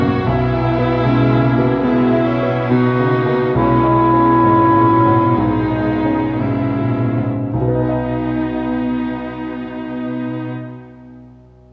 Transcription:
Already playing: grand piano B1 F#2 G#2 C#4 F#4, cello section B2, viola section A#3 F#4, clarinet C#4
0.02 grand piano F#2
0.27 grand piano B1, cello section B2, viola section B3 E4
0.53 grand piano E4
0.78 grand piano B3
1.05 grand piano B2, viola section G#3, clarinet C#4
1.31 grand piano C#3
1.44 viola section A#3
1.58 grand piano B2
1.84 viola section G#3 E4, grand piano B3, clarinet B3
2.12 grand piano E4
2.27 viola section C#4
2.43 grand piano B3
2.70 grand piano B2, viola section B3 D#4, clarinet F#4
2.99 grand piano C#3
3.13 viola section A#3
3.26 grand piano B2
3.55 grand piano B1, viola section G#3 C#4, clarinet E4
3.84 grand piano D#5
3.98 viola section C#4
4.13 grand piano C#4
4.43 grand piano G#2, viola section G#3
4.74 grand piano A#2
4.90 viola section F#3
5.05 grand piano G#2
5.37 grand piano B1, viola section G#3 D#4, clarinet D#4
5.71 grand piano D#4
6.04 grand piano C#4
6.40 grand piano G#2, viola section G#3 E4, clarinet C#4
6.79 grand piano A#2
7.17 grand piano G#2
7.53 grand piano B1, cello section B2, viola section B3 D#4, clarinet D#4
7.61 grand piano B2
7.68 grand piano B3
7.75 grand piano D#4
7.82 grand piano B4
7.89 grand piano D#5

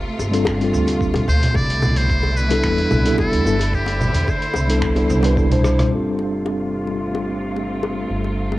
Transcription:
Already playing: string section C3 A3 F4
0.19 upright bass G1, high bongo, shaker
0.31 tine electric piano G3 C4 D4 F4 A4, closed hi-hat, shaker
0.45 finger snap, kick, high bongo, shaker
0.58 tine electric piano G3 C4 D4, closed hi-hat
0.63 tine electric piano F4 A4
0.73 upright bass D2, shaker
0.87 closed hi-hat, high bongo, shaker
1.01 kick, shaker
1.14 closed hi-hat, high bongo, low conga
1.28 upright bass D2, muted trumpet C5, shaker
1.43 closed hi-hat, low conga, shaker
1.54 upright bass C2, string section B2 D3 E4, muted trumpet D5, kick, high bongo, shaker
1.70 closed hi-hat
1.82 high bongo, low conga, shaker
1.96 muted trumpet C5, closed hi-hat, shaker
2.10 kick, shaker
2.23 high bongo
2.37 muted trumpet B4, shaker
2.49 tine electric piano G3 B3 D4 E4 A4, closed hi-hat, high bongo, shaker
2.64 upright bass E2, finger snap, kick, shaker
2.78 closed hi-hat
2.91 upright bass C2, high bongo, low conga, shaker
3.04 tine electric piano G3 B3 D4 E4 A4, closed hi-hat, shaker
3.18 muted trumpet A4, kick, high bongo, shaker
3.33 upright bass E2, closed hi-hat
3.44 upright bass G1, tine electric piano G3 B3 D4 E4 A4, shaker
3.59 closed hi-hat, high bongo, shaker
3.73 muted trumpet G4, string section C5, kick, shaker
3.86 closed hi-hat, high bongo
4.01 low conga, shaker
4.14 upright bass E2, closed hi-hat, shaker
4.28 muted trumpet C5, kick, high bongo, shaker
4.42 closed hi-hat
4.54 upright bass C2, high bongo, shaker
4.68 tine electric piano G3 B3 D4 E4 A4, closed hi-hat, shaker
4.82 finger snap, kick, shaker
4.94 tine electric piano G3 B3 D4 E4 A4, closed hi-hat, high bongo
5.10 upright bass C2, shaker
5.22 tine electric piano G3 B3 D4 E4 B4, closed hi-hat, high bongo, shaker
5.35 tine electric piano G3 B3 D4 E4 A4, kick, shaker
5.50 tine electric piano B2 G3 D4 E4 C5, closed hi-hat, low conga
5.64 cross-stick, high bongo, shaker
5.79 cross-stick, closed hi-hat, low conga, shaker
5.89 string section C3 A3 F4, tine electric piano G3 C4 D4
5.93 tine electric piano F4 A4
6.19 high bongo
6.46 high bongo
6.87 high bongo
7.15 high bongo
7.56 high bongo
7.83 high bongo
8.10 upright bass G1
8.24 high bongo
8.52 high bongo

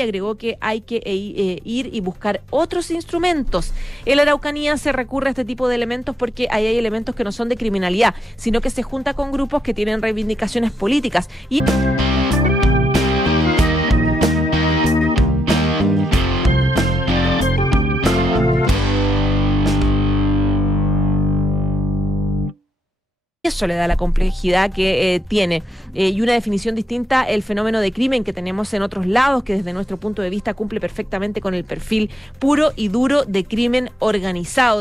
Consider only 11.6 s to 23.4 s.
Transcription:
11.66 fingered electric bass C2, twelve-string acoustic guitar C3 G3 C4 E4 G4, overdriven electric guitar C3 G3, tonewheel organ C4, snare, closed hi-hat
11.98 fingered electric bass C2, overdriven electric guitar C3 G3 C4, twelve-string acoustic guitar G3 C4 E4 G4
12.14 twelve-string acoustic guitar C4 E4 G4
12.31 fingered electric bass C2, overdriven electric guitar C3 G3, tonewheel organ D4, closed hi-hat
12.45 twelve-string acoustic guitar C4 E4 G4, tonewheel organ F#4
12.49 tonewheel organ G4
12.62 fingered electric bass A1, overdriven electric guitar C3 G3, kick
12.94 fingered electric bass C2, twelve-string acoustic guitar C3 G3 C4 E4 G4, overdriven electric guitar C3 G3 C4, snare, closed hi-hat
13.25 fingered electric bass D#2, overdriven electric guitar D#3 A#3 D#4, twelve-string acoustic guitar G3 A#3 D#4 G4
13.41 twelve-string acoustic guitar A#3 D#4 G4
13.45 tonewheel organ F4
13.57 fingered electric bass D#2, twelve-string acoustic guitar D#3 G3 A#3 D#4 G4, overdriven electric guitar D#3 A#3 D#4, tonewheel organ D#4, kick, closed hi-hat
13.88 fingered electric bass A#1, overdriven electric guitar D#3 A#3, tonewheel organ D4, kick
13.92 tonewheel organ D#4
14.05 twelve-string acoustic guitar A#3 D#4 G4
14.21 fingered electric bass D#2, overdriven electric guitar D#3 A#3, twelve-string acoustic guitar D#3 G3 A#3 D#4 G4, snare, closed hi-hat
14.52 fingered electric bass D#2, overdriven electric guitar D#3 A#3 D#4, twelve-string acoustic guitar G3 A#3 D#4 G4
14.69 twelve-string acoustic guitar A#3 D#4 G4
14.84 fingered electric bass D#2, overdriven electric guitar D#3 A#3, closed hi-hat
15.01 twelve-string acoustic guitar A#3 D#4 G4
15.17 fingered electric bass C2, overdriven electric guitar D#3 A#3, kick
15.48 fingered electric bass D#2, overdriven electric guitar D#3 A#3 D#4, twelve-string acoustic guitar D#3 G3 A#3 D#4 G4, snare, closed hi-hat
15.80 fingered electric bass G2, overdriven electric guitar D#3 A#3, twelve-string acoustic guitar G3 A#3 D#4 G4
15.97 twelve-string acoustic guitar A#3 D#4 G4
16.12 fingered electric bass F1, overdriven electric guitar F2 C3 F3, twelve-string acoustic guitar F3 C4 F4 A4, kick, closed hi-hat
16.44 fingered electric bass C2, overdriven electric guitar F2 C3, tonewheel organ C5, kick
16.60 twelve-string acoustic guitar C4 F4 A4
16.76 fingered electric bass F1, overdriven electric guitar F2 C3, twelve-string acoustic guitar F3 C4 F4 A4, snare, closed hi-hat
17.08 fingered electric bass F1, overdriven electric guitar F2 C3 F3, twelve-string acoustic guitar F3 C4 F4 A4, tonewheel organ D5
17.24 twelve-string acoustic guitar C4 F4 A4
17.40 fingered electric bass F1, overdriven electric guitar F2 C3, tonewheel organ C5, closed hi-hat
17.56 twelve-string acoustic guitar C4 F4 A4, tonewheel organ G4
17.72 fingered electric bass D2, overdriven electric guitar F2 C3, kick
18.03 fingered electric bass F1, overdriven electric guitar F2 C3 F3, twelve-string acoustic guitar F3 C4 F4 A4, tonewheel organ A3 F4, snare, closed hi-hat
18.19 twelve-string acoustic guitar C4 F4 A4
18.35 fingered electric bass A1, overdriven electric guitar F2 C3, twelve-string acoustic guitar F3 C4 F4 A4
18.52 twelve-string acoustic guitar C4 F4 A4
18.65 twelve-string acoustic guitar G2 D3, overdriven electric guitar G2
18.69 fingered electric bass G1, overdriven electric guitar D3 G3, twelve-string acoustic guitar G3, kick, crash
18.74 twelve-string acoustic guitar B3 D4
18.78 twelve-string acoustic guitar B4
19.66 snare
19.82 kick

